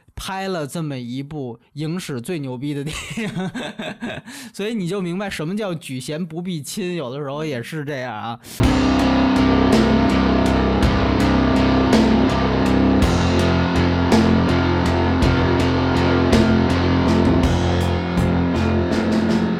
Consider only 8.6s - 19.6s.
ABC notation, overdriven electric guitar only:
X:1
M:6/8
L:1/8
Q:3/8=55
K:Fdor
V:1 name="Overdriven electric guitar" clef=bass
[C,,G,,C,] [C,,G,,C,] [C,,G,,C,] [C,,G,,C,] [C,,G,,C,]2 | [C,,G,,C,] [C,,G,,C,] [C,,G,,C,] [C,,G,,C,] [C,,G,,C,]2 | [F,,C,F,] [F,,C,F,] [F,,C,F,] [F,,C,F,] [F,,C,F,]2 | [F,,C,F,] [F,,C,F,] [F,,C,F,] [F,,C,F,] [F,,C,F,]2 |
z6 |]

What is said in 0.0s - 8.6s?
拍了这么一部影史最牛逼的电影。所以你就明白什么叫举贤不避亲，有的时候也是这样啊。